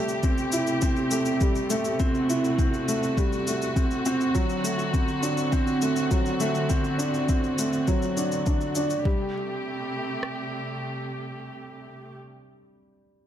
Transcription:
Already playing: C3 G3 A3 G4
0.09 shaker
0.23 C4, kick, shaker
0.38 shaker
0.52 E4, shaker
0.67 shaker
0.81 C4, kick, shaker
0.96 shaker
1.11 A3, shaker
1.25 shaker
1.41 G3, kick, shaker
1.55 shaker
1.70 A3, shaker
1.85 shaker
1.99 C4 F#4, kick, shaker
2.15 shaker
2.29 E4, shaker
2.44 shaker
2.58 C4, kick, shaker
2.74 shaker
2.88 A3, shaker
3.03 shaker
3.17 G3, kick, shaker
3.33 shaker
3.47 A3, shaker
3.62 shaker
3.76 C4, kick, shaker
3.91 shaker
4.05 C4, shaker
4.21 shaker
4.35 D3 F#3 C4, kick, shaker
4.49 shaker
4.64 A3, shaker
4.79 shaker
4.94 C4, kick, shaker
5.08 shaker
5.23 D4, shaker
5.37 shaker
5.52 C4, kick, shaker
5.67 shaker
5.82 A3, shaker
5.96 shaker
6.11 F#3, kick, shaker
6.26 shaker
6.40 A3, shaker
6.55 shaker
6.70 C4, kick, shaker
6.84 shaker
6.98 D4, shaker
7.14 shaker
7.29 C4, kick, shaker
7.44 shaker
7.58 A3, shaker
7.73 shaker
7.87 F#3, kick, shaker
8.02 shaker
8.17 D4, shaker
8.32 shaker
8.46 D4, kick, shaker
8.61 shaker
8.75 D4, shaker
8.90 shaker
9.04 C3 G3 A3 G4, kick
10.23 cross-stick

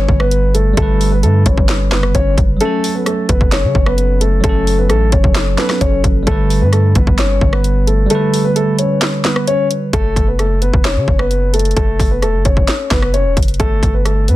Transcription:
Already playing: D3 G3 C#4 B4 C#5
0.09 G1, kick
0.20 B3 B4, cross-stick
0.31 closed hi-hat
0.54 A3 A4, closed hi-hat
0.74 G1 G3 A4, kick, closed hi-hat
0.78 D3 A3
0.82 B4
1.01 open hi-hat
1.12 B3 B4
1.23 G2 A3 A4, closed hi-hat
1.46 G1 C#4 C#5, kick, closed hi-hat
1.58 kick
1.69 snare, clap, closed hi-hat
1.92 F#1 B3 B4, snare, clap
2.03 cross-stick
2.15 G1 C#4 C#5, kick, closed hi-hat
2.38 F#1, kick, closed hi-hat
2.57 F#3, closed hi-hat
2.61 A3 C#4 A4
2.65 A4
2.84 open hi-hat
2.95 B3 B4
3.06 A3 A4, cross-stick, closed hi-hat
3.29 F#1 B3 B4, kick, closed hi-hat
3.41 F#1, kick
3.52 C#4 C#5, snare, clap, closed hi-hat
3.64 C#3
3.75 F#1, kick
3.86 B3 B4, cross-stick
3.98 closed hi-hat
4.21 A3 A4, closed hi-hat
4.40 F#1 F#3 A4, kick, closed hi-hat
4.45 A3 C#4
4.49 A4
4.67 open hi-hat
4.78 B3 B4
4.89 A1 A3 A4, cross-stick, closed hi-hat
5.12 F#1 C#4 C#5, kick, closed hi-hat
5.24 F#1, kick
5.35 snare, clap, closed hi-hat
5.56 F#3 B3 C#4 B4, snare, clap
5.60 A4
5.70 cross-stick, snare
5.81 F#1 C#4 C#5, kick, closed hi-hat
6.04 F#1, kick, closed hi-hat
6.23 G3
6.27 G1 D3 A3 A4, kick, closed hi-hat
6.31 B4
6.50 open hi-hat
6.61 G2 B3 B4
6.73 A3 A4, cross-stick, closed hi-hat
6.95 G1 B3 B4, kick, closed hi-hat
7.07 G1, kick
7.18 C#4 C#5, snare, clap, closed hi-hat
7.41 G1, kick
7.53 B3 B4, cross-stick
7.64 closed hi-hat
7.87 A3 A4, closed hi-hat
8.06 G3 A4, closed hi-hat
8.11 D3 A3
8.15 B4
8.34 open hi-hat
8.44 B3 B4
8.56 A3 A4, closed hi-hat
8.79 C#4 C#5, closed hi-hat
9.02 snare, clap, closed hi-hat
9.25 B3 B4, snare, clap
9.36 cross-stick
9.47 C#4 C#5, closed hi-hat
9.71 closed hi-hat
9.93 F#1 A3 A4, kick, closed hi-hat
10.16 F#1, kick, closed hi-hat
10.28 B3 B4
10.39 A3 A4, cross-stick, closed hi-hat
10.62 B3 B4, closed hi-hat
10.74 F#1, kick
10.85 C#4 C#5, snare, clap, closed hi-hat
10.96 C#3
11.08 F#1, kick
11.19 B3 B4, cross-stick
11.31 closed hi-hat
11.53 A3 A4, closed hi-hat
11.59 closed hi-hat
11.65 closed hi-hat
11.71 closed hi-hat
11.76 F#1 A3 A4, kick, closed hi-hat
12.00 F#1, kick, open hi-hat
12.11 B3 B4
12.22 E1 A3 A4, cross-stick, closed hi-hat
12.34 F#1
12.45 F#1 C#4 C#5, kick, closed hi-hat
12.57 kick
12.68 snare, clap, closed hi-hat
12.91 F#1 B3 B4, kick, snare, clap
13.02 cross-stick
13.14 C#4 C#5, closed hi-hat
13.25 E1
13.37 F#1, kick, closed hi-hat
13.43 closed hi-hat
13.48 closed hi-hat
13.54 closed hi-hat
13.60 G1 A3 A4, kick, closed hi-hat
13.83 G1, kick, closed hi-hat
13.94 B3 B4
14.05 A3 A4, cross-stick, closed hi-hat
14.28 G2 B3 B4, closed hi-hat

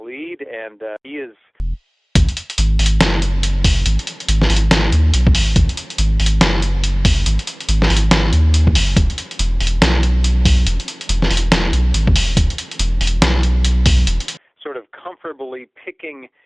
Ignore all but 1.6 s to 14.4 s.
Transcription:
Already playing: E1
2.15 G#1, kick, closed hi-hat
2.29 closed hi-hat
2.37 closed hi-hat
2.50 closed hi-hat
2.58 G#1, closed hi-hat
2.79 G#1, open hi-hat
2.86 closed hi-hat
3.01 F#1, snare, closed hi-hat
3.22 closed hi-hat
3.43 closed hi-hat
3.64 kick, open hi-hat
3.86 G#1, closed hi-hat
3.99 closed hi-hat
4.07 closed hi-hat
4.20 closed hi-hat
4.28 G#1, closed hi-hat
4.42 snare
4.50 G#1, open hi-hat
4.56 closed hi-hat
4.71 G#1, snare, closed hi-hat
4.92 D#2, closed hi-hat
5.14 B1, closed hi-hat
5.27 kick
5.35 G#1, open hi-hat
5.56 G#1, kick, closed hi-hat
5.69 closed hi-hat
5.77 closed hi-hat
5.90 closed hi-hat
5.98 G#1, closed hi-hat
6.20 G#1, open hi-hat
6.26 closed hi-hat
6.41 F#1, snare, closed hi-hat
6.62 closed hi-hat
6.84 closed hi-hat
7.05 kick, open hi-hat
7.26 G#1, closed hi-hat
7.39 closed hi-hat
7.47 closed hi-hat
7.60 closed hi-hat
7.68 G#1, closed hi-hat
7.82 snare
7.90 G#1, open hi-hat
7.97 closed hi-hat
8.11 G#1, snare, closed hi-hat
8.32 D#2, closed hi-hat
8.54 closed hi-hat
8.67 kick
8.75 F#1, open hi-hat
8.97 E1, kick, closed hi-hat
9.10 closed hi-hat
9.18 closed hi-hat
9.31 closed hi-hat
9.39 E1, closed hi-hat
9.60 E1, open hi-hat
9.67 closed hi-hat
9.82 B1, snare, closed hi-hat
10.03 closed hi-hat
10.24 closed hi-hat
10.45 kick, open hi-hat
10.66 E1, closed hi-hat
10.80 closed hi-hat
10.88 closed hi-hat
11.01 closed hi-hat
11.09 E1, closed hi-hat
11.22 snare
11.30 E1, open hi-hat
11.37 closed hi-hat
11.52 E1, snare, closed hi-hat
11.73 B1, closed hi-hat
11.94 G#1, closed hi-hat
12.07 kick
12.16 E1, open hi-hat
12.37 E1, kick, closed hi-hat
12.50 closed hi-hat
12.58 closed hi-hat
12.71 closed hi-hat
12.79 E1, closed hi-hat
13.00 E1, open hi-hat
13.07 closed hi-hat
13.22 B1, snare, closed hi-hat
13.43 closed hi-hat
13.65 closed hi-hat
13.86 kick, open hi-hat
14.07 E1, closed hi-hat
14.20 closed hi-hat
14.28 closed hi-hat

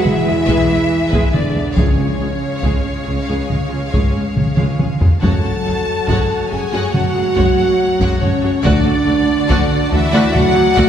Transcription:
Already playing: G#3 G#4 B4 E5
0.02 E1 E2 E3 G#3 E4 G#4 B4 E5, taiko mid
0.24 E2 G#3 E4 G#4
0.45 E1 E2 B4 E5, taiko
0.49 G#3 G#4
0.66 E2 G#3 G#4 B4
1.08 B4 E5
1.12 E2 G#3 G#4, taiko
1.30 E2 D3 G#4 B4 D5
1.34 E1 G#3 D4 G#4, taiko mid
1.49 E4 G#4
1.55 E2 G#3 G#4
1.71 C#5 F5
1.75 C#2 C#3 G#3 C#4 G#4 C#5 F5, taiko
1.93 G#4 C#5
1.99 C#2 G#3 G#4
2.13 F4 G#4
2.20 C#2 G#3 G#4
2.58 C#5 F5
2.62 C#2 G#3 G#4, taiko
3.03 C#2 G#3 F4 G#4
3.08 C#2
3.24 G#3 G#4 C#5 F5
3.29 C#2
3.46 G#3 G#4 C#5, taiko mid
3.50 C#2
3.67 G#3 F4 G#4
3.72 C#2
3.89 G#3 G#4 C#5 F5
3.93 C#2, taiko
4.11 G#3 G#4 C#5
4.16 C#2
4.37 taiko mid
4.55 G#3 G#4 C#5 F5, taiko mid
4.59 C#2
4.76 C#2 G#3 G#4 C#5
4.80 C#2, taiko mid
4.99 C#2 G#3 F4 G#4, taiko low
5.21 F#1 F#2 F#3 G#3 A3 F#4 A4 C#5 F#5 A5, taiko
5.42 F#2 G#3 F#4 A4 C#5
5.63 F#1 F#2 G#3 F#4 G#4 A4
6.06 F#1 F#2 G#3 F#4 C#5 F#5, taiko
6.49 F#1 F#2 G#3 F#4 G#4 A4 G#5
6.71 F#2 G#3 F#4 C#5 F#5
6.92 F#1 F#2 F#3 G#3 F#4 A4 C#5 F#5, taiko mid
7.13 F#2 G#3 F#4 G#4 A4
7.34 F#1 F#2 G#3 F#4 C#5 F#5, taiko
7.57 F#2 G#3 F#4 A4 C#5
8.00 F#2 G#3 F#4 C#5 F#5, taiko
8.20 F#1 F#2 C#3 G#3 C#4 F#4 A4 C#5, taiko mid
8.41 F#2 G#3 F#4 G#4 A4
8.63 D2 D3 A3 D4 F#4 D5 F#5, taiko
8.84 D2 A3 F#4 A4 D5
9.04 D2 A3 F#4 A4
9.47 D2 A3 F#4 D5 F#5, taiko
9.88 D2 E3 A3 E4 F#4 A4 E5
9.93 D2 E5
10.10 D2 A3 F#4 D5 F#5
10.31 D2 A3 F#4 A4 D5 F#5
10.35 D2 F#3, taiko mid
10.52 A3 F#4 A4
10.56 D2
10.73 A3 F#4 D5 F#5
10.77 D2, taiko

